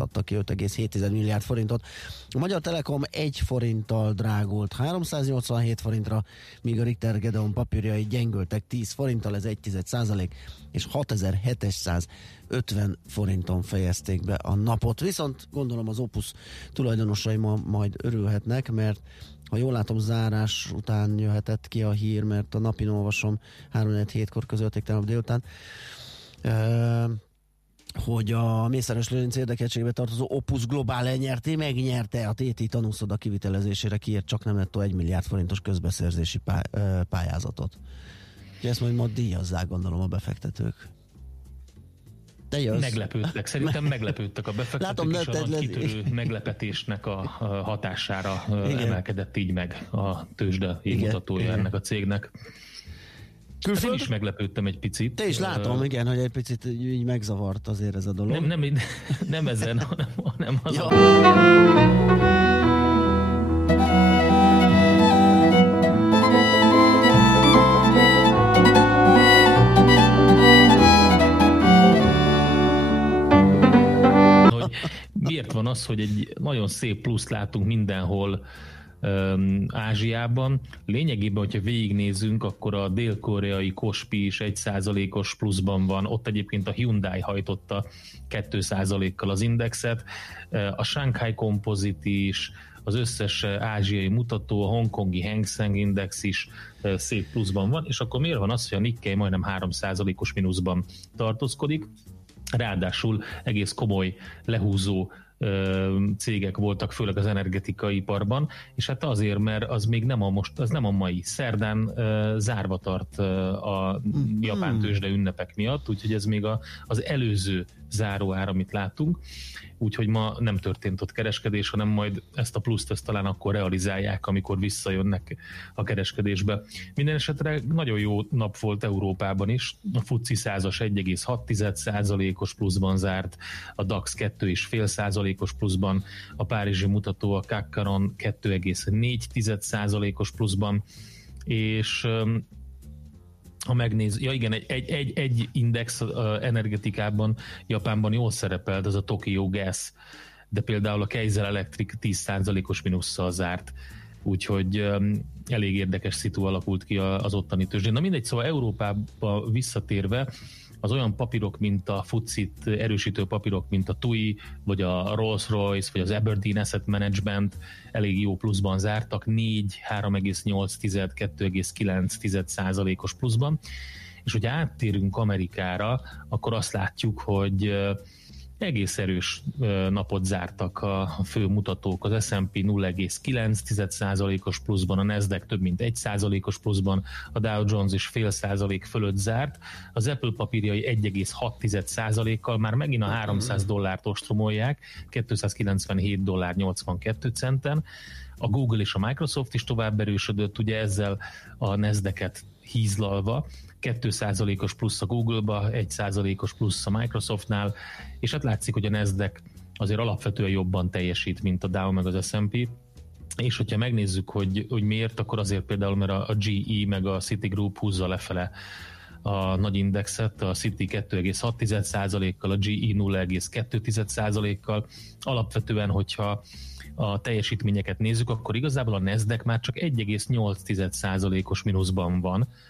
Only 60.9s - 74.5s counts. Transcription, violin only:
X:1
M:3/4
L:1/16
Q:1/4=147
K:Em
V:1 name="Violin"
e4 c4 B4 | B8- B2 z2 | z2 e g f3 e g3 f | e3 a g3 e f3 e |
z2 a c' b3 a c'3 b | a3 d' c'3 a b3 a | [K:G] z2 f b a3 g b3 a | z2 g b a3 g b3 a |
_a3 f e2 a2 f3 e | d8 z4 | B12 |]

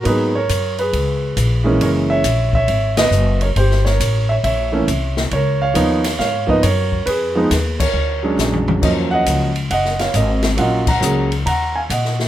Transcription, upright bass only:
X:1
M:4/4
L:1/8
Q:"Swing" 1/4=137
K:Ebm
V:1 name="Upright bass" clef=bass
A,,2 G,,2 D,,2 B,,,2 | G,,,2 B,,,2 A,,,2 G,,,2 | =G,,,2 =A,,,2 B,,,2 =C,,2 | D,,2 E,,2 A,,2 G,,2 |
F,,2 E,,2 =D,,2 B,,,2 | E,,2 D,,2 G,,,2 A,,,2 | B,,,2 D,,2 E,,2 B,,2 |]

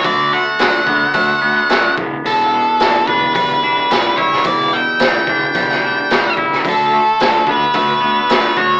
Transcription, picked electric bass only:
X:1
M:4/4
L:1/8
Q:1/4=109
K:Em
V:1 name="Picked electric bass" clef=bass
D,,2 D,, D,, D,, D,, F,, E,,, | E,,,2 E,,, E,,, E,,, E,,, E,,, E,,, | E,,,2 E,,, E,,, E,,, E,,, E,,, E,,, | D,,2 D,, D,, D,, D,, D,, D,, |]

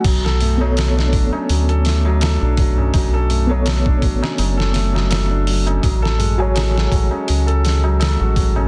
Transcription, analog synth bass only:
X:1
M:4/4
L:1/16
Q:"Swing 16ths" 1/4=83
K:Bdor
V:1 name="Analog synth bass" clef=bass
B,,,6 A,,, z D,,4- D,, B,,,3 | B,,,6 A,,, z F,,,8 | A,,,6 A,,, z C,,4- C,, A,,,3 |]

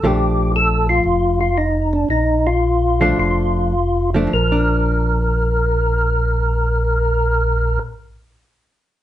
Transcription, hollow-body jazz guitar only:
X:1
M:4/4
L:1/8
Q:"Swing" 1/4=102
K:Bb
V:1 name="Hollow-body jazz guitar"
[F,A,D]4- [F,A,D] z3 | z3 [F,A,D]3 z [F,A,D] | [F,D]8- | [F,D]8 |]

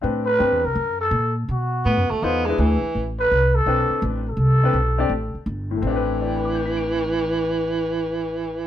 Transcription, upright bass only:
X:1
M:4/4
L:1/8
Q:"Swing" 1/4=166
K:Am
V:1 name="Upright bass" clef=bass
A,,2 (3G,, E,, C,, ^F,,2 ^A,,2 | B,,2 (3A,, ^F,, D,, E,,2 D,, z | A,,,2 C,,2 B,,, z A,,,2 | C,,2 B,,,2 A,,, z G,,,2 |
A,,,8- | A,,,8 |]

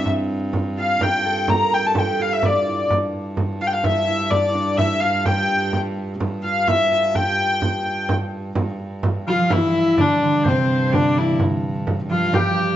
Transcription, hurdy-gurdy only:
X:1
M:3/4
L:1/16
Q:1/4=127
K:Dm
V:1 name="Hurdy-gurdy"
z6 f2 g4 | b2 g a g2 f e d4 | z6 f/2 g/2 f e4 | d4 e2 f2 g4 |
z6 f2 e4 | g8 z4 | z6 F2 E4 | D4 C4 D2 E2 |
z6 F2 G4 |]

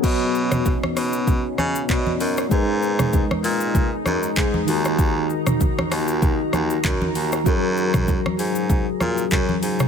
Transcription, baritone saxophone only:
X:1
M:4/4
L:1/16
Q:"Swing 16ths" 1/4=97
K:B
V:1 name="Baritone saxophone" clef=bass
B,,4- B,, z B,,4 C,2 B,,2 F,,2 | G,,4- G,, z A,,4 F,,2 G,,2 D,,2- | D,,4 z2 D,,4 D,,2 F,,2 D,,2 | F,,4- F,, z G,,4 A,,2 F,,2 G,,2 |]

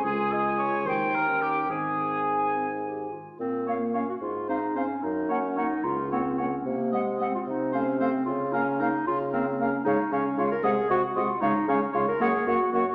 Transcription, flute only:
X:1
M:6/8
L:1/8
Q:3/8=74
K:Ab
V:1 name="Flute"
a3 g3 | a4- a z | [K:Bbm] z f f z f f | z g g z g g |
z g g z f f | z f f z f f | [K:Db] f f f g g g | f f f g g g |]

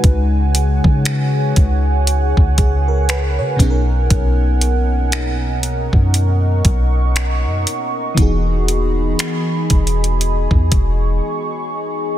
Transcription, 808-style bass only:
X:1
M:4/4
L:1/16
Q:"Swing 16ths" 1/4=59
K:B
V:1 name="808-style bass" clef=bass
C,,3 C,3 C,,3 C,,4 C, B,,,2 | B,,,6- B,,, F,,3 B,,,3 F,, z2 | E,,,4 z2 E,,,3 E,, E,,,2 z4 |]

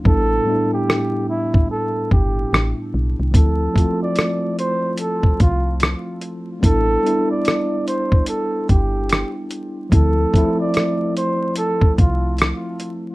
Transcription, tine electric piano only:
X:1
M:4/4
L:1/8
Q:"Swing 16ths" 1/4=73
K:Ddor
V:1 name="Tine electric piano"
[A,,G,B,DE] [A,,G,B,DE]3 z4 | [F,A,CE] [F,A,CF]3 z4 | [G,B,DE] [G,B,DE]3 z4 | [F,A,CE] [F,A,CE]3 z4 |]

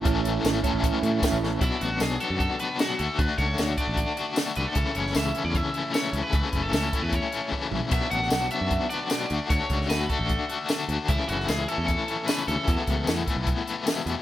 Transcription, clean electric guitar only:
X:1
M:4/4
L:1/8
Q:1/4=152
K:A
V:1 name="Clean electric guitar"
[A,CE]3 [A,CE]3 [A,CE]2 | z8 | z8 | z8 |
z8 | z8 | z8 | z8 |
z8 |]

